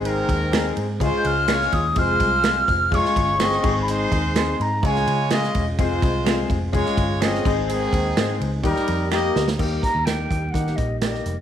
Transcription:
Already playing: picked electric bass G#1, grand piano G#3 C4 D#4 G#4, tonewheel organ G#3 C4 D#4 G#4
0.05 horn section D#3 C4 A#4, ride
0.28 picked electric bass D#2, kick, ride
0.51 grand piano G#3 C4 D#4 G#4, finger snap, snare, ride
0.77 picked electric bass G#2, ride
1.00 picked electric bass C#2, grand piano G#3 C#4 F4 G#4, horn section G#3 F4 C5, tonewheel organ C#4 F4, kick, ride
1.17 flute G6
1.25 picked electric bass C#2, flute F6, ride
1.48 grand piano G#3 C#4 F4 G#4, horn section G#3 F4 C#5, finger snap, snare, ride
1.61 snare
1.72 picked electric bass D#2, flute D#6, kick, ride
1.96 picked electric bass F1, grand piano G#3 C4 F4 G#4, horn section G#3 F4 C5, tonewheel organ C4, flute F6, kick, ride
2.20 picked electric bass C2, kick, ride
2.43 grand piano G#3 C4 F4 G#4, finger snap, snare, ride
2.68 picked electric bass F1, kick, ride
2.90 picked electric bass F1, horn section G#3 F4 C#5, grand piano G#3 C#4 F4 G#4, tonewheel organ C#4, kick, ride
2.94 flute C#6
3.05 snare
3.16 picked electric bass G1, kick, ride
3.39 grand piano G#3 C#4 F4 G#4, horn section C4 G#4 D#5, finger snap, snare, ride
3.52 snare
3.63 picked electric bass G#1, grand piano G#3 C4 D#4 G#4, tonewheel organ C4 D#4, kick, crash
3.82 flute B5
3.88 horn section G#3 D#4 C5, flute C6, hi-hat pedal, ride
4.12 picked electric bass D#2, kick, ride
4.35 grand piano G#3 C4 D#4 G#4, flute C6, finger snap, snare, ride
4.60 picked electric bass G#2, flute A#5, ride
4.82 picked electric bass C#2, grand piano G#3 C#4 F4 G#4, horn section G#3 F4 C#5, tonewheel organ G#3 C#4 F4, flute G#5, kick, ride
4.96 snare
5.07 picked electric bass C#3, ride
5.30 grand piano G#3 C#4 F4 G#4, horn section G#3 F4 D#5, finger snap, snare, ride
5.44 snare
5.55 picked electric bass E1, kick, ride
5.79 picked electric bass F1, grand piano G#3 C4 F4 G#4, horn section G#3 F4 C5, tonewheel organ G#3 C4, kick, ride
6.02 picked electric bass C2, kick, ride
6.25 grand piano G#3 C4 F4 G#4, finger snap, snare, ride
6.50 picked electric bass F1, kick, ride
6.73 picked electric bass F1, grand piano G#3 C#4 F4 G#4, horn section G#3 F4 C#5, tonewheel organ C#4, kick, ride
6.86 snare
6.97 picked electric bass G1, kick, ride
7.20 grand piano G#3 C#4 F4 G#4, horn section C4 G#4 D#5, finger snap, snare, ride
7.35 snare
7.45 picked electric bass G#1, grand piano G#3 C4 D#4 G#4, tonewheel organ C4 D#4, kick, crash
7.68 horn section D#3 C4 G#4, hi-hat pedal, ride
7.93 picked electric bass D#2, kick, ride
8.16 picked electric bass G#2, grand piano G#3 C4 D#4 G#4, finger snap, snare, ride
8.40 picked electric bass C#2, ride
8.63 picked electric bass D#2, horn section G3 D#4 A#4, tonewheel organ G3 A#3 D#4 G4, grand piano G3 A#3 D#4 G4, kick, ride
8.76 muted picked electric bass stroke, snare
8.88 picked electric bass F2, ride
9.11 grand piano G3 A#3 D#4 G4, horn section A#3 G4 D#5, finger snap, snare
9.36 picked electric bass D2, snare
9.48 snare
9.59 picked electric bass D#2, tonewheel organ G3 A#3 D#4 G4, grand piano A#3 D#4 G4, kick, crash
9.83 flute A#5, kick, closed hi-hat
9.95 picked electric bass D#2
10.05 grand piano A#3 D#4 G4, flute G5, finger snap, snare, closed hi-hat
10.31 picked electric bass D#2, kick, closed hi-hat
10.51 picked electric bass D#3, grand piano A#3, flute F#5, kick
10.55 grand piano D#4 G4, closed hi-hat
10.67 snare
10.76 picked electric bass A#1, flute D#5, kick, closed hi-hat
11.00 grand piano A#3 D#4 G4, flute D#5, finger snap, snare, closed hi-hat
11.14 snare
11.26 picked electric bass F1, closed hi-hat

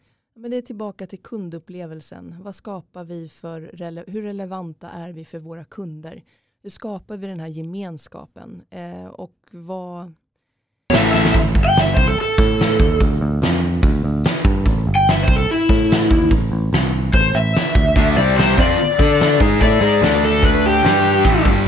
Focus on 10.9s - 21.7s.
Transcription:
10.92 picked electric bass A1, distorted electric guitar A2 E3 A3, electric slide guitar E5, snare, crash
11.14 electric slide guitar E5, snare
11.25 snare
11.34 picked electric bass A1, kick, open hi-hat
11.55 picked electric bass G1, kick
11.65 electric slide guitar G5
11.76 electric slide guitar E5, snare, open hi-hat
11.94 picked electric bass C2, electric slide guitar C5, kick
12.08 electric slide guitar A4
12.18 electric slide guitar A4, muted picked electric bass stroke, open hi-hat
12.38 picked electric bass A2, kick, snare
12.59 snare, open hi-hat
12.80 picked electric bass D#2, kick
13.00 picked electric bass D2, kick, open hi-hat
13.21 picked electric bass D2
13.42 picked electric bass F2, snare, open hi-hat
13.83 picked electric bass D2, kick, open hi-hat
14.04 picked electric bass D2
14.24 snare, open hi-hat
14.45 picked electric bass G2, kick
14.66 picked electric bass A1, kick, open hi-hat
14.87 picked electric bass G1
14.95 electric slide guitar G5
15.07 electric slide guitar E5, snare, open hi-hat
15.23 electric slide guitar C5
15.28 picked electric bass C2, kick
15.36 electric slide guitar A4
15.48 electric slide guitar E4, muted picked electric bass stroke, open hi-hat
15.69 picked electric bass A2, kick, snare
15.91 snare, open hi-hat
16.02 snare
16.11 picked electric bass D#2, kick
16.31 picked electric bass A1, kick, open hi-hat
16.52 picked electric bass A1
16.72 picked electric bass C2, snare, open hi-hat
17.13 picked electric bass A1, electric slide guitar C5, kick, open hi-hat
17.35 picked electric bass A1, electric slide guitar E5
17.55 snare, open hi-hat
17.75 picked electric bass D2, kick
17.96 picked electric bass D2, distorted electric guitar D3 A3 D4, kick, open hi-hat
18.17 picked electric bass C2, distorted electric guitar C3 G3 C4, electric slide guitar D5
18.38 electric slide guitar C5, snare, open hi-hat
18.58 picked electric bass F2, distorted electric guitar F3 C4 F4, electric slide guitar D5, kick
18.78 muted distorted electric guitar stroke, muted picked electric bass stroke, open hi-hat
18.99 picked electric bass D3, distorted electric guitar D4 A4 D5, kick
19.20 snare, open hi-hat
19.40 picked electric bass G#2, distorted electric guitar G#3 D#4 G#4, kick
19.61 picked electric bass A2, distorted electric guitar A3 E4 A4, electric slide guitar D5, kick, open hi-hat
19.81 picked electric bass G#2, distorted electric guitar G#3 D#4 G#4
20.01 picked electric bass D2, distorted electric guitar D3 A3 D4, snare, open hi-hat
20.25 electric slide guitar A4
20.43 electric slide guitar B4, kick, open hi-hat
20.66 electric slide guitar G4
20.84 picked electric bass G2, distorted electric guitar G3 D4 G4, snare, open hi-hat
21.25 picked electric bass A1, distorted electric guitar A2 E3 A3, kick, open hi-hat
21.45 picked electric bass G1, distorted electric guitar G2 D3 G3, kick

